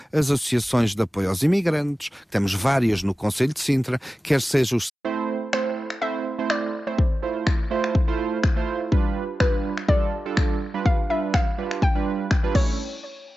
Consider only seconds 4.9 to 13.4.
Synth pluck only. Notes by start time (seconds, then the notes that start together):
5.53 C5
6.02 E5
6.50 D5
6.87 C5
9.40 B4
9.89 D5
10.86 F5
11.10 E5
11.35 F5
11.83 G5
12.55 C#5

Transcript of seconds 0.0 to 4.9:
as associações de apoio aos imigrantes, temos várias no Conselho de Sintra, quer sejam os